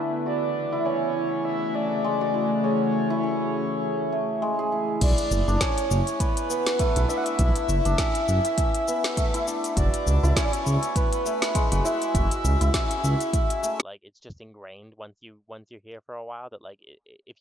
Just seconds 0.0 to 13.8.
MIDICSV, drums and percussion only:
0, 0, Header, 1, 2, 480
1, 0, Start_track
1, 0, Tempo, 594059
1, 213, Time_signature, 4, 2, 24, 8
1, 11167, End_track
2, 0, Start_track
2, 0, Title_t, "Drums"
2, 4051, Note_on_c, 9, 36, 110
2, 4051, Note_on_c, 9, 42, 67
2, 4051, Note_on_c, 9, 49, 92
2, 4056, Note_on_c, 9, 82, 41
2, 4132, Note_off_c, 9, 36, 0
2, 4132, Note_off_c, 9, 42, 0
2, 4132, Note_off_c, 9, 49, 0
2, 4137, Note_off_c, 9, 82, 0
2, 4186, Note_on_c, 9, 42, 43
2, 4190, Note_on_c, 9, 82, 21
2, 4266, Note_off_c, 9, 42, 0
2, 4271, Note_off_c, 9, 82, 0
2, 4295, Note_on_c, 9, 82, 83
2, 4376, Note_off_c, 9, 82, 0
2, 4430, Note_on_c, 9, 82, 31
2, 4511, Note_off_c, 9, 82, 0
2, 4531, Note_on_c, 9, 36, 106
2, 4531, Note_on_c, 9, 38, 90
2, 4531, Note_on_c, 9, 42, 72
2, 4536, Note_on_c, 9, 82, 47
2, 4612, Note_off_c, 9, 36, 0
2, 4612, Note_off_c, 9, 38, 0
2, 4612, Note_off_c, 9, 42, 0
2, 4617, Note_off_c, 9, 82, 0
2, 4668, Note_on_c, 9, 42, 45
2, 4672, Note_on_c, 9, 82, 23
2, 4748, Note_off_c, 9, 42, 0
2, 4753, Note_off_c, 9, 82, 0
2, 4775, Note_on_c, 9, 82, 78
2, 4856, Note_off_c, 9, 82, 0
2, 4906, Note_on_c, 9, 42, 34
2, 4910, Note_on_c, 9, 82, 35
2, 4987, Note_off_c, 9, 42, 0
2, 4991, Note_off_c, 9, 82, 0
2, 5011, Note_on_c, 9, 36, 103
2, 5011, Note_on_c, 9, 42, 66
2, 5016, Note_on_c, 9, 82, 42
2, 5091, Note_off_c, 9, 36, 0
2, 5092, Note_off_c, 9, 42, 0
2, 5097, Note_off_c, 9, 82, 0
2, 5147, Note_on_c, 9, 42, 42
2, 5152, Note_on_c, 9, 82, 22
2, 5228, Note_off_c, 9, 42, 0
2, 5232, Note_off_c, 9, 82, 0
2, 5255, Note_on_c, 9, 82, 79
2, 5335, Note_off_c, 9, 82, 0
2, 5386, Note_on_c, 9, 38, 78
2, 5386, Note_on_c, 9, 42, 33
2, 5390, Note_on_c, 9, 82, 33
2, 5466, Note_off_c, 9, 38, 0
2, 5466, Note_off_c, 9, 42, 0
2, 5471, Note_off_c, 9, 82, 0
2, 5489, Note_on_c, 9, 42, 65
2, 5491, Note_on_c, 9, 36, 110
2, 5494, Note_on_c, 9, 82, 40
2, 5570, Note_off_c, 9, 42, 0
2, 5571, Note_off_c, 9, 36, 0
2, 5575, Note_off_c, 9, 82, 0
2, 5625, Note_on_c, 9, 42, 50
2, 5629, Note_on_c, 9, 82, 24
2, 5705, Note_off_c, 9, 42, 0
2, 5710, Note_off_c, 9, 82, 0
2, 5734, Note_on_c, 9, 82, 79
2, 5815, Note_off_c, 9, 82, 0
2, 5865, Note_on_c, 9, 42, 33
2, 5870, Note_on_c, 9, 82, 34
2, 5946, Note_off_c, 9, 42, 0
2, 5950, Note_off_c, 9, 82, 0
2, 5970, Note_on_c, 9, 36, 112
2, 5970, Note_on_c, 9, 42, 61
2, 5974, Note_on_c, 9, 82, 41
2, 6050, Note_off_c, 9, 42, 0
2, 6051, Note_off_c, 9, 36, 0
2, 6055, Note_off_c, 9, 82, 0
2, 6105, Note_on_c, 9, 42, 45
2, 6109, Note_on_c, 9, 82, 23
2, 6186, Note_off_c, 9, 42, 0
2, 6190, Note_off_c, 9, 82, 0
2, 6214, Note_on_c, 9, 82, 83
2, 6295, Note_off_c, 9, 82, 0
2, 6345, Note_on_c, 9, 42, 31
2, 6350, Note_on_c, 9, 82, 31
2, 6426, Note_off_c, 9, 42, 0
2, 6431, Note_off_c, 9, 82, 0
2, 6450, Note_on_c, 9, 36, 116
2, 6450, Note_on_c, 9, 38, 88
2, 6450, Note_on_c, 9, 42, 73
2, 6455, Note_on_c, 9, 82, 50
2, 6531, Note_off_c, 9, 36, 0
2, 6531, Note_off_c, 9, 38, 0
2, 6531, Note_off_c, 9, 42, 0
2, 6536, Note_off_c, 9, 82, 0
2, 6586, Note_on_c, 9, 42, 44
2, 6590, Note_on_c, 9, 82, 24
2, 6666, Note_off_c, 9, 42, 0
2, 6671, Note_off_c, 9, 82, 0
2, 6695, Note_on_c, 9, 82, 79
2, 6775, Note_off_c, 9, 82, 0
2, 6825, Note_on_c, 9, 42, 35
2, 6830, Note_on_c, 9, 82, 37
2, 6906, Note_off_c, 9, 42, 0
2, 6911, Note_off_c, 9, 82, 0
2, 6930, Note_on_c, 9, 42, 66
2, 6931, Note_on_c, 9, 36, 106
2, 6935, Note_on_c, 9, 82, 46
2, 7011, Note_off_c, 9, 42, 0
2, 7012, Note_off_c, 9, 36, 0
2, 7016, Note_off_c, 9, 82, 0
2, 7066, Note_on_c, 9, 42, 42
2, 7071, Note_on_c, 9, 82, 20
2, 7147, Note_off_c, 9, 42, 0
2, 7151, Note_off_c, 9, 82, 0
2, 7175, Note_on_c, 9, 82, 85
2, 7256, Note_off_c, 9, 82, 0
2, 7307, Note_on_c, 9, 38, 85
2, 7307, Note_on_c, 9, 42, 31
2, 7312, Note_on_c, 9, 82, 34
2, 7388, Note_off_c, 9, 38, 0
2, 7388, Note_off_c, 9, 42, 0
2, 7393, Note_off_c, 9, 82, 0
2, 7411, Note_on_c, 9, 36, 114
2, 7412, Note_on_c, 9, 42, 69
2, 7416, Note_on_c, 9, 82, 43
2, 7492, Note_off_c, 9, 36, 0
2, 7492, Note_off_c, 9, 42, 0
2, 7497, Note_off_c, 9, 82, 0
2, 7548, Note_on_c, 9, 42, 48
2, 7553, Note_on_c, 9, 82, 25
2, 7629, Note_off_c, 9, 42, 0
2, 7634, Note_off_c, 9, 82, 0
2, 7657, Note_on_c, 9, 82, 83
2, 7738, Note_off_c, 9, 82, 0
2, 7790, Note_on_c, 9, 42, 33
2, 7795, Note_on_c, 9, 82, 35
2, 7871, Note_off_c, 9, 42, 0
2, 7876, Note_off_c, 9, 82, 0
2, 7892, Note_on_c, 9, 36, 115
2, 7893, Note_on_c, 9, 42, 61
2, 7898, Note_on_c, 9, 82, 44
2, 7973, Note_off_c, 9, 36, 0
2, 7974, Note_off_c, 9, 42, 0
2, 7979, Note_off_c, 9, 82, 0
2, 8029, Note_on_c, 9, 42, 45
2, 8034, Note_on_c, 9, 82, 25
2, 8110, Note_off_c, 9, 42, 0
2, 8115, Note_off_c, 9, 82, 0
2, 8139, Note_on_c, 9, 82, 77
2, 8220, Note_off_c, 9, 82, 0
2, 8277, Note_on_c, 9, 82, 32
2, 8357, Note_off_c, 9, 82, 0
2, 8373, Note_on_c, 9, 36, 116
2, 8376, Note_on_c, 9, 38, 88
2, 8376, Note_on_c, 9, 42, 67
2, 8380, Note_on_c, 9, 82, 48
2, 8454, Note_off_c, 9, 36, 0
2, 8457, Note_off_c, 9, 38, 0
2, 8457, Note_off_c, 9, 42, 0
2, 8461, Note_off_c, 9, 82, 0
2, 8511, Note_on_c, 9, 42, 42
2, 8515, Note_on_c, 9, 82, 23
2, 8592, Note_off_c, 9, 42, 0
2, 8596, Note_off_c, 9, 82, 0
2, 8619, Note_on_c, 9, 82, 79
2, 8700, Note_off_c, 9, 82, 0
2, 8748, Note_on_c, 9, 42, 34
2, 8753, Note_on_c, 9, 82, 37
2, 8829, Note_off_c, 9, 42, 0
2, 8833, Note_off_c, 9, 82, 0
2, 8853, Note_on_c, 9, 36, 112
2, 8854, Note_on_c, 9, 42, 63
2, 8858, Note_on_c, 9, 82, 48
2, 8934, Note_off_c, 9, 36, 0
2, 8935, Note_off_c, 9, 42, 0
2, 8939, Note_off_c, 9, 82, 0
2, 8989, Note_on_c, 9, 42, 44
2, 8994, Note_on_c, 9, 82, 23
2, 9070, Note_off_c, 9, 42, 0
2, 9075, Note_off_c, 9, 82, 0
2, 9098, Note_on_c, 9, 82, 81
2, 9178, Note_off_c, 9, 82, 0
2, 9228, Note_on_c, 9, 38, 83
2, 9228, Note_on_c, 9, 42, 32
2, 9233, Note_on_c, 9, 82, 36
2, 9309, Note_off_c, 9, 38, 0
2, 9309, Note_off_c, 9, 42, 0
2, 9313, Note_off_c, 9, 82, 0
2, 9333, Note_on_c, 9, 36, 116
2, 9333, Note_on_c, 9, 42, 66
2, 9338, Note_on_c, 9, 82, 47
2, 9414, Note_off_c, 9, 36, 0
2, 9414, Note_off_c, 9, 42, 0
2, 9418, Note_off_c, 9, 82, 0
2, 9469, Note_on_c, 9, 42, 49
2, 9473, Note_on_c, 9, 82, 25
2, 9550, Note_off_c, 9, 42, 0
2, 9554, Note_off_c, 9, 82, 0
2, 9579, Note_on_c, 9, 82, 86
2, 9660, Note_off_c, 9, 82, 0
2, 9709, Note_on_c, 9, 42, 30
2, 9714, Note_on_c, 9, 82, 35
2, 9790, Note_off_c, 9, 42, 0
2, 9795, Note_off_c, 9, 82, 0
2, 9814, Note_on_c, 9, 36, 117
2, 9816, Note_on_c, 9, 42, 61
2, 9821, Note_on_c, 9, 82, 44
2, 9895, Note_off_c, 9, 36, 0
2, 9897, Note_off_c, 9, 42, 0
2, 9901, Note_off_c, 9, 82, 0
2, 9949, Note_on_c, 9, 42, 42
2, 9954, Note_on_c, 9, 82, 23
2, 10030, Note_off_c, 9, 42, 0
2, 10035, Note_off_c, 9, 82, 0
2, 10059, Note_on_c, 9, 82, 77
2, 10140, Note_off_c, 9, 82, 0
2, 10190, Note_on_c, 9, 42, 29
2, 10194, Note_on_c, 9, 82, 33
2, 10270, Note_off_c, 9, 42, 0
2, 10275, Note_off_c, 9, 82, 0
2, 10294, Note_on_c, 9, 36, 114
2, 10294, Note_on_c, 9, 38, 82
2, 10294, Note_on_c, 9, 42, 70
2, 10299, Note_on_c, 9, 82, 47
2, 10374, Note_off_c, 9, 36, 0
2, 10375, Note_off_c, 9, 38, 0
2, 10375, Note_off_c, 9, 42, 0
2, 10379, Note_off_c, 9, 82, 0
2, 10430, Note_on_c, 9, 42, 40
2, 10434, Note_on_c, 9, 82, 21
2, 10510, Note_off_c, 9, 42, 0
2, 10515, Note_off_c, 9, 82, 0
2, 10540, Note_on_c, 9, 82, 80
2, 10621, Note_off_c, 9, 82, 0
2, 10670, Note_on_c, 9, 42, 30
2, 10674, Note_on_c, 9, 82, 36
2, 10750, Note_off_c, 9, 42, 0
2, 10755, Note_off_c, 9, 82, 0
2, 10774, Note_on_c, 9, 36, 113
2, 10775, Note_on_c, 9, 42, 60
2, 10779, Note_on_c, 9, 82, 44
2, 10855, Note_off_c, 9, 36, 0
2, 10855, Note_off_c, 9, 42, 0
2, 10860, Note_off_c, 9, 82, 0
2, 10910, Note_on_c, 9, 42, 42
2, 10915, Note_on_c, 9, 82, 22
2, 10991, Note_off_c, 9, 42, 0
2, 10995, Note_off_c, 9, 82, 0
2, 11019, Note_on_c, 9, 82, 80
2, 11099, Note_off_c, 9, 82, 0
2, 11167, End_track
0, 0, End_of_file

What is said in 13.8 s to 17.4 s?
like it's just ingrained once you once you're here for a while that like if